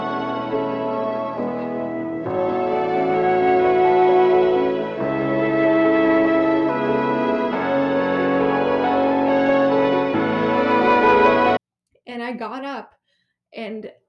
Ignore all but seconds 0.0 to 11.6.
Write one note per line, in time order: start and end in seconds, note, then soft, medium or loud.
0.00 1.34 E1 soft
0.00 2.00 E1 soft
0.00 0.90 E2 medium
0.00 1.34 E2 soft
0.00 2.00 E2 soft
0.00 0.48 A3 soft
0.00 1.33 A3 medium
0.00 1.33 C#4 soft
0.00 2.00 E4 soft
0.00 1.33 A4 soft
0.00 0.48 F#5 medium
0.00 0.49 C#6 soft
0.50 1.39 A3 soft
0.50 1.34 A3 soft
0.50 1.34 C#4 soft
0.50 1.35 A4 soft
0.50 1.81 E5 soft
0.50 0.95 B5 soft
0.94 1.36 C#6 soft
1.36 2.23 E1 soft
1.36 1.44 E2 soft
1.36 2.22 E2 soft
1.36 1.99 G#3 soft
1.36 1.92 G#3 soft
1.36 2.21 G#3 soft
1.36 2.00 B3 soft
1.36 2.21 B3 soft
1.36 2.21 E4 medium
1.36 2.00 B4 soft
1.36 2.22 B4 soft
1.36 2.27 E5 medium
1.52 1.58 E2 soft
1.60 1.65 E2 soft
1.66 1.73 E2 soft
1.74 1.80 E2 soft
1.81 1.88 E2 soft
1.89 1.96 E2 soft
1.97 2.03 E2 medium
2.05 2.11 E2 medium
2.12 2.19 E2 medium
2.24 4.93 A1 medium
2.24 4.95 A1 medium
2.24 4.94 A2 medium
2.24 3.59 A2 medium
2.24 4.81 F#4 loud
2.24 3.13 A4 medium
2.24 2.67 C#5 medium
2.24 3.13 E5 soft
2.24 4.69 F#5 medium
2.48 2.85 E2 soft
2.70 3.08 A3 soft
2.70 3.17 D5 medium
2.96 3.32 C#4 soft
3.15 3.54 A4 medium
3.15 3.62 C#5 medium
3.15 4.98 C#5 medium
3.15 4.97 E5 medium
3.40 3.77 C#4 soft
3.61 4.97 B4 medium
3.61 4.00 C#5 medium
3.84 4.21 A5 medium
4.09 4.44 C#5 medium
4.33 4.68 A4 medium
4.55 4.90 C#4 medium
4.79 5.00 A3 medium
4.96 7.51 C#2 medium
4.96 7.52 C#2 medium
4.96 7.53 C#2 medium
4.96 7.51 C#3 medium
4.96 6.66 E4 loud
4.96 6.69 A4 medium
4.96 5.84 C#5 medium
4.96 6.70 E5 loud
4.96 5.85 E5 soft
5.21 5.55 C#3 soft
5.41 5.76 A3 soft
5.64 5.98 E4 medium
5.85 6.19 A4 medium
5.85 6.27 C#5 medium
5.85 7.52 E5 medium
6.05 6.40 E4 medium
6.24 6.60 E5 medium
6.24 6.68 E5 medium
6.45 6.81 A5 medium
6.67 7.56 B3 medium
6.67 7.11 G#4 medium
6.67 7.54 B4 medium
6.67 7.02 E5 medium
6.67 7.53 E5 medium
6.88 7.24 A4 medium
7.10 7.45 E4 medium
7.10 7.54 G#4 medium
7.31 7.54 A3 medium
7.53 9.97 F#1 medium
7.53 10.10 F#1 medium
7.53 10.09 F#2 medium
7.53 10.10 F#2 medium
7.53 10.14 C#4 medium
7.53 8.41 A4 medium
7.53 7.98 C#5 medium
7.53 9.82 C#5 medium
7.53 8.42 F#5 medium
7.74 8.10 C#3 medium
7.96 8.32 C#4 medium
7.96 9.25 B4 medium
8.18 8.53 F#4 medium
8.40 8.75 A4 medium
8.40 8.84 B4 medium
8.40 9.26 G#5 medium
8.62 8.97 C#5 medium
8.84 9.28 A4 medium
8.84 9.19 F#5 medium
9.06 9.41 A5 medium
9.27 10.13 A4 medium
9.27 9.70 C#5 medium
9.27 10.13 F#5 medium
9.27 9.63 F#5 medium
9.49 9.84 C#5 medium
9.71 10.06 A4 medium
9.71 10.13 B4 medium
9.92 10.14 F#4 medium
10.13 11.57 A1 medium
10.13 11.57 A2 medium
10.13 11.41 A2 medium
10.13 11.57 A2 medium
10.13 11.57 B3 loud
10.13 11.02 A4 medium
10.13 11.57 B4 loud
10.13 10.56 C#5 medium
10.13 11.57 F#5 medium
10.36 10.71 A3 medium
10.56 10.93 C#4 medium
10.56 11.01 D5 medium
10.81 11.16 F#4 medium
11.02 11.46 G#4 medium
11.02 11.38 A4 medium
11.02 11.57 E5 medium
11.25 11.57 C#5 medium
11.46 11.57 F#4 medium
11.46 11.57 F#5 medium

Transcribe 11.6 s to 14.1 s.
And I got up and